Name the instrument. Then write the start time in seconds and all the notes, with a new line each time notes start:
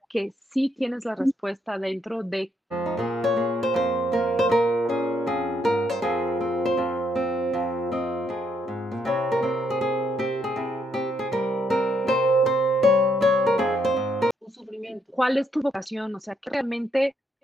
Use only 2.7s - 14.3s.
nylon-string guitar
Already playing: F2 F3 G#3 D#4 G#4
2.86 D#4
2.97 A#2 A#3 F4 G#4
3.24 C#5
3.36 A#3 G#4
3.63 C5
3.74 F2 C5
4.12 A#3 A#4
4.39 C5
4.49 A#2 A#4
4.89 C#4 G#4
5.27 F2 G#4
5.64 G#2 A#4
5.90 G2 C5
6.02 F2 C4 F4 G#4
6.41 C4
6.65 C5
6.77 F2 F4
7.15 C4
7.53 F2 F4
7.92 C4 D#5
8.29 F2 G#4
8.68 G#2
8.92 A#2
9.05 C3 C4 E4 C#5
9.32 A#4
9.43 C4 E4
9.70 G#4
9.81 G#4
10.19 C4 G4
10.44 G#4
10.56 C3 E4
10.94 C4 G4
11.19 G#4
11.32 G3 A#4
11.70 C4 A#4
12.07 C3 C5
12.45 C4 C5
12.83 G3 C#5
13.21 C4 C#5
13.46 A#4
13.58 F2 C4 D#4 G#4
13.85 C5
13.96 G#2
14.21 A#2 A#4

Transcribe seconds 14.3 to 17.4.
sufrimiento. ¿Cuál es tu vocación? O sea, ¿qué realmente